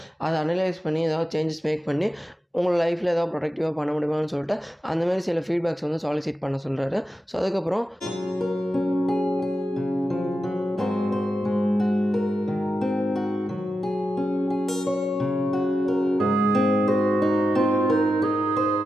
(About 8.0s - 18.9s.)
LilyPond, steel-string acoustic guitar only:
\new Staff \with { instrumentName = "Steel-string acoustic guitar" } { \time 4/4 \key aes \mixolydian \tempo 4 = 88 << { aes'8 bes'4 aes'8 aes'2 | <aes c' ges' c''>8 c''4 ges'8 bes'4 c'8 ges'8 | r8 aes'4 aes'16 bes'16 des''4 ges'8 bes'8 | r8 c'8 c''8 ees'8 c'8 bes'8 ees'8 c''8 | } \\ { ges4 des'4. des8 f8 ges8 | aes,4 aes4. ees4. | ges4 des'4. des4. | aes,1 | } >> }